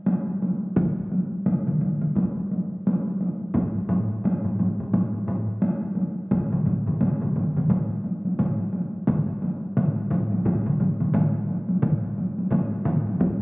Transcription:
0.06 taiko high
0.28 taiko high
0.42 taiko high
0.63 taiko high
0.76 taiko, taiko mid, taiko high
0.98 taiko high
1.12 taiko high
1.32 taiko high
1.46 taiko mid, taiko high
1.67 taiko mid, taiko high
1.81 taiko mid, taiko high
2.01 taiko mid, taiko high
2.15 taiko, taiko high
2.37 taiko high
2.51 taiko high
2.87 taiko high
3.08 taiko high
3.21 taiko high
3.42 taiko high
3.54 taiko, taiko low-mid, taiko high
3.76 taiko high
3.89 taiko low-mid, taiko high
4.12 taiko high
4.24 taiko low-mid, taiko high
4.44 taiko low-mid, taiko high
4.59 taiko low-mid, taiko high
4.80 taiko low-mid, taiko high
4.93 taiko low-mid, taiko high
5.14 taiko high
5.27 taiko low-mid, taiko high
5.62 taiko high
5.82 taiko high
5.95 taiko high
6.31 taiko, taiko low-mid, taiko mid, taiko high
6.52 taiko low-mid, taiko mid, taiko high
6.65 taiko low-mid, taiko mid, taiko high
6.86 taiko low-mid, taiko mid, taiko high
7.01 taiko low-mid, taiko mid, taiko high
7.22 taiko low-mid, taiko mid, taiko high
7.36 taiko low-mid, taiko mid, taiko high
7.56 taiko low-mid, taiko mid, taiko high
7.70 taiko, taiko low-mid, taiko mid, taiko high
7.90 taiko high
8.04 taiko high
8.25 taiko high
8.39 taiko low-mid, taiko mid, taiko high
8.59 taiko high
8.73 taiko high
8.94 taiko high
9.07 taiko, taiko low-mid, taiko mid, taiko high
9.42 taiko high
9.77 taiko low-mid, taiko mid, taiko high
10.10 taiko low-mid, taiko mid, taiko high
10.32 taiko high
10.45 taiko, taiko low-mid, taiko mid, taiko high
10.66 taiko low-mid, taiko mid
10.80 taiko low-mid, taiko mid, taiko high
11.00 taiko low-mid, taiko mid
11.14 taiko low-mid, taiko mid, taiko high
11.49 taiko high
11.69 taiko high
11.82 taiko, taiko low-mid, taiko mid, taiko high
12.18 taiko high
12.38 taiko high
12.51 taiko low-mid, taiko mid, taiko high
12.85 taiko low-mid, taiko mid, taiko high
13.07 taiko high
13.20 taiko, taiko low-mid, taiko mid, taiko high

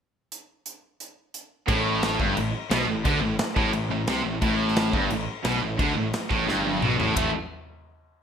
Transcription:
0.32 closed hi-hat
0.66 closed hi-hat
1.00 closed hi-hat
1.34 closed hi-hat
1.68 A1 A2, kick, crash
2.03 snare, crash
2.19 G1 G2, kick
2.37 A1 A2, crash
2.70 B1 B2, snare, crash
2.88 A1 A2
3.05 D2 D3, kick, crash
3.21 A1 A2
3.39 snare, crash
3.56 A1 A2, kick
3.73 A1 A2, crash
3.90 A1 A2
4.07 C2 C3, snare, crash
4.24 A1 A2
4.41 A1 A2, kick, crash
4.68 snare
4.76 snare, crash
4.93 G1 G2, kick
5.10 A1 A2, crash
5.44 B1 B2, snare, crash
5.62 A1 A2
5.79 D2 D3, kick, crash
5.96 A1 A2
6.13 snare, crash
6.31 A1 A2, kick
6.46 G1 G2, snare
6.65 high tom
6.82 B1 B2, mid tom
6.98 A1 A2, floor tom
7.16 A1 A2 E3 A3, kick, floor tom, ride bell

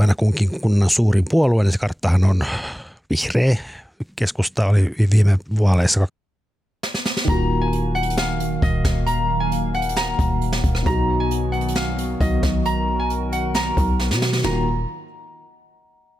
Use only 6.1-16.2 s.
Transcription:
6.83 snare
6.94 snare
7.06 snare
7.17 snare
7.24 D#1 D#3 F#3 A#3 F5, kick, closed hi-hat
7.29 F4 F#4 A#5
7.61 G#5
7.73 closed hi-hat
7.95 F#5, closed hi-hat
8.03 closed hi-hat
8.10 closed hi-hat
8.17 F5, snare, closed hi-hat
8.40 closed hi-hat
8.62 D#1 D#5, kick, closed hi-hat
8.85 D#1, kick, snare, closed hi-hat
9.06 A#5, closed hi-hat
9.40 G#5
9.52 closed hi-hat
9.74 F#5, closed hi-hat
9.82 closed hi-hat
9.89 closed hi-hat
9.96 A#5, snare, closed hi-hat
10.19 D#1, kick, closed hi-hat
10.41 closed hi-hat
10.53 snare
10.64 D#1, kick, closed hi-hat
10.75 cross-stick
10.83 B1 B2 D#3 B3 F#4 A#5, kick, closed hi-hat
10.87 D#4 F#4
11.20 G#5
11.31 closed hi-hat
11.52 F#5, closed hi-hat
11.61 closed hi-hat
11.68 closed hi-hat
11.76 F5, snare
11.98 closed hi-hat
12.21 B1 D#5, kick, closed hi-hat
12.43 B1, kick, snare, closed hi-hat
12.65 A#4 A#5, closed hi-hat
12.99 G#5
13.10 closed hi-hat
13.32 F#5, closed hi-hat
13.54 A#5, snare, closed hi-hat
13.77 B1, kick, closed hi-hat
14.00 snare
14.11 B2, snare
14.22 snare
14.33 snare
14.44 D#1 D#3 F#3 A#3 F4 F#4 A#5, snare, floor tom, ride bell

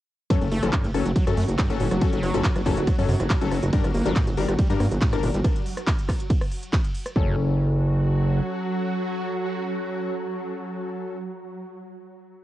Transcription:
0.30 F#2 F#3 C#4 F#4 A4, kick, cross-stick, closed hi-hat, ride
0.41 F#1 F#2, closed hi-hat
0.52 F#1 A3, open hi-hat
0.63 F#1 E3 F#3 C#4 A4, cross-stick, closed hi-hat
0.73 G2, kick, clap, closed hi-hat, ride
0.84 F#1 F#2, closed hi-hat
0.94 F#1 F#3 C#4 A4, cross-stick, open hi-hat
1.06 F#1 F#3, closed hi-hat
1.16 F#3, kick, closed hi-hat, ride
1.27 F#2 F#3 C#4 A4, cross-stick, closed hi-hat
1.37 F#2 A3, open hi-hat
1.48 F#1, closed hi-hat
1.59 G2, kick, cross-stick, clap, closed hi-hat, ride
1.70 F#1 F#2 F#3 C#4 A4, closed hi-hat
1.80 F#1 A2, open hi-hat
1.91 F#1 F#3, cross-stick, closed hi-hat
2.01 F#3 C#4 A4, kick, closed hi-hat, ride
2.13 F#1 F#3, closed hi-hat
2.23 F#1, cross-stick, open hi-hat
2.34 F#1 E2 F#3 C#4 A4, closed hi-hat
2.44 G2, kick, clap, closed hi-hat, ride
2.56 F#1 F#3, cross-stick, closed hi-hat
2.66 F#1 F#2 F#3 C#4 A4, kick, clap, open hi-hat
2.77 F#1, closed hi-hat
2.87 F#3, kick, cross-stick, closed hi-hat, ride
2.98 F#2 F#3 C#4 A4, open hi-hat
3.09 F#2 C3, open hi-hat
3.20 F#1 F#2, cross-stick, closed hi-hat
3.30 G2, kick, clap, closed hi-hat, ride
3.41 F#1 F#3 C#4 A4, closed hi-hat
3.51 F#1, cross-stick, open hi-hat
3.63 F#1, closed hi-hat
3.73 G2 G3 D4 A#4, kick, closed hi-hat, ride
3.84 G1 G2, cross-stick, closed hi-hat
3.94 G1 A#3, open hi-hat
4.06 G1 F3 G3 D4 A#4, closed hi-hat
4.16 A2, kick, cross-stick, clap, closed hi-hat, ride
4.27 G1 G2, closed hi-hat
4.37 G1 G3 D4 A#4, open hi-hat
4.48 G1 G3, cross-stick, closed hi-hat
4.59 G3, kick, closed hi-hat, ride
4.70 G2 G3 D4 A#4, closed hi-hat
4.80 G2 A#3, cross-stick, open hi-hat
4.91 G1, closed hi-hat
5.01 A2, kick, clap, closed hi-hat, ride
5.13 G1 G2 G3 D4 A#4, cross-stick, closed hi-hat
5.23 G1 A#2, open hi-hat
5.34 G1 G3, closed hi-hat
5.44 kick, cross-stick, closed hi-hat, ride
5.56 closed hi-hat
5.66 open hi-hat
5.77 cross-stick, closed hi-hat
5.87 kick, clap, closed hi-hat, ride
5.99 closed hi-hat
6.09 kick, cross-stick, clap, open hi-hat
6.20 closed hi-hat
6.30 kick, closed hi-hat, ride
6.41 cross-stick, open hi-hat
6.52 open hi-hat
6.63 closed hi-hat
6.73 kick, cross-stick, clap, closed hi-hat, ride
6.84 closed hi-hat
6.95 open hi-hat
7.06 cross-stick, closed hi-hat
7.16 F#1 F#2 F#3 C#4 F#4 A4, kick

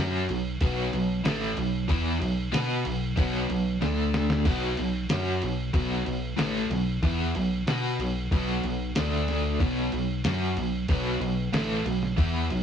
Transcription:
Already playing: F#2 F#3 C#4
0.00 F#4
0.29 B1 B2 F#3, crash
0.61 B1 B2 F#3 B3, kick, crash
0.93 B1 B2 F#3, crash
1.24 A1 A2 E3 A3, snare, crash
1.57 B1 B2 F#3, crash
1.88 E2 E3 B3 E4, kick, crash
2.19 B1 B2 F#3, crash
2.52 B2 B3 F#4 B4, snare, crash
2.84 B1 B2 F#3, crash
3.16 B1 B2 F#3 B3, kick, crash
3.48 B1 B2 F#3, crash
3.81 D2 D3 A3 D4, snare
4.14 snare
4.30 snare
4.45 B1 B2 F#3 B3, kick, crash
4.77 B1 B2 F#3, crash
5.09 F#2 F#3 C#4 F#4, snare, crash
5.42 B1 B2 F#3, crash
5.74 B1 B2 F#3 B3, kick, crash
6.06 B1 B2 F#3, crash
6.37 A1 A2 E3 A3, snare, crash
6.70 B1 B2 F#3, snare, crash
7.02 E2 E3 B3 E4, kick, crash
7.35 B1 B2 F#3, crash
7.67 B2 B3 F#4 B4, snare, crash
7.99 B1 B2 F#3, crash
8.31 B1 B2 F#3 B3, kick, crash
8.63 B1 B2 F#3, crash
8.95 D2 D3 A3 D4, snare, crash
9.28 snare, crash
9.60 B1 B2 F#3 B3, kick, crash
9.92 B1 B2 F#3, crash
10.24 F#2 F#3 C#4 F#4, snare, crash
10.56 B1 B2 F#3, crash
10.88 B1 B2 F#3 B3, kick, crash
11.20 B1 B2 F#3, crash
11.52 A1 A2 E3 A3, snare, crash
11.85 B1 B2 F#3, crash
12.03 snare
12.17 E2 E3 B3 E4, kick, crash
12.50 B1 B2 F#3, crash

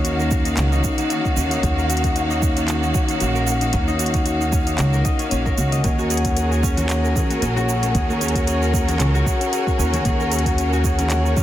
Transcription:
Already playing: D#2 D#3 A#3 C#4 D#4 F#4 A#4 F5
0.04 F#4, closed hi-hat, shaker
0.19 A#4, shaker
0.31 F#4, kick, shaker
0.45 D#4, closed hi-hat, shaker
0.57 C#2 C#4, clap, closed hi-hat, shaker
0.72 D#4, shaker
0.84 F#4, kick, shaker
0.98 C#4, closed hi-hat, shaker
1.10 F#4, closed hi-hat, shaker
1.25 D#4, kick, shaker
1.36 D#2 C#4, shaker
1.51 D#4, closed hi-hat, shaker
1.63 D#2 F#4, kick, closed hi-hat, shaker
1.77 A#4, shaker
1.89 F#4, closed hi-hat, shaker
1.97 closed hi-hat
2.04 D#4, kick, closed hi-hat, shaker
2.16 C#4, closed hi-hat, shaker
2.30 D#4, shaker
2.42 F#4, kick, shaker
2.56 C#4, closed hi-hat, shaker
2.68 F#4, clap, closed hi-hat, shaker
2.82 D#4, shaker
2.94 C#4, kick, shaker
3.08 D#4, closed hi-hat, shaker
3.20 A#1 F#4, closed hi-hat, shaker
3.35 A#4, shaker
3.47 F#4, shaker
3.61 D#4, closed hi-hat, shaker
3.73 D#2 C#4, kick, closed hi-hat, shaker
3.88 D#4, shaker
3.99 F#4, closed hi-hat, shaker
4.06 closed hi-hat
4.14 C#4, kick, closed hi-hat, shaker
4.25 F#4, closed hi-hat, shaker
4.41 D#4, shaker
4.52 C#4, kick, shaker
4.67 D#4, closed hi-hat, shaker
4.78 C#2 F#4, clap, closed hi-hat, shaker
4.93 A#4, shaker
5.05 D#5, kick, closed hi-hat, shaker
5.19 C#4, closed hi-hat, shaker
5.31 A#1 C#4, closed hi-hat, shaker
5.45 A#4, kick, shaker
5.58 C#2 F#4, closed hi-hat, shaker
5.72 D#5, closed hi-hat, shaker
5.84 D#2 C#4 F#4 G#4 A#4, kick, closed hi-hat, shaker
5.99 F#4, shaker
6.10 G#4, closed hi-hat, shaker
6.17 closed hi-hat
6.25 C#4, kick, closed hi-hat, shaker
6.36 G#4, closed hi-hat, shaker
6.51 F#4, shaker
6.63 C#4, kick, shaker
6.77 F#4, closed hi-hat, high bongo, low conga, shaker
6.89 G#4, clap, closed hi-hat, shaker
7.03 A#4, shaker
7.15 G#4, kick, high bongo, low conga, shaker
7.30 F#4, closed hi-hat, high conga, shaker
7.42 A#1 C#4, closed hi-hat, shaker
7.56 F#4, high bongo, high conga, shaker
7.68 G#4, shaker
7.82 C#4, closed hi-hat, high conga, shaker
7.94 D#2 G#4, kick, closed hi-hat, shaker
8.09 F#4, high conga, shaker
8.20 C#4, closed hi-hat, shaker
8.28 closed hi-hat
8.35 F#4, kick, closed hi-hat, shaker
8.46 G#4, closed hi-hat, shaker
8.61 A#4, shaker
8.73 G#4, kick, high conga, shaker
8.88 F#4, closed hi-hat, high bongo, low conga, shaker
8.99 C#2 C#4, clap, closed hi-hat, shaker
9.14 F#4, shaker
9.26 G#4, kick, shaker
9.40 C#4, closed hi-hat, shaker
9.52 G#4, closed hi-hat, shaker
9.67 F#4, kick, shaker
9.79 D#2 C#4, high bongo, shaker
9.93 F#4, closed hi-hat, high conga, low conga, shaker
10.05 D#2 G#4, kick, closed hi-hat, shaker
10.20 A#4, shaker
10.32 G#4, closed hi-hat, shaker
10.39 closed hi-hat
10.46 F#4, kick, closed hi-hat, shaker
10.58 C#4, closed hi-hat, shaker
10.73 F#4, shaker
10.84 G#4, kick, shaker
10.99 C#4, closed hi-hat, high bongo, low conga, shaker
11.10 G#4, clap, closed hi-hat, shaker
11.25 F#4, shaker
11.37 C#4, kick, high bongo, low conga, shaker

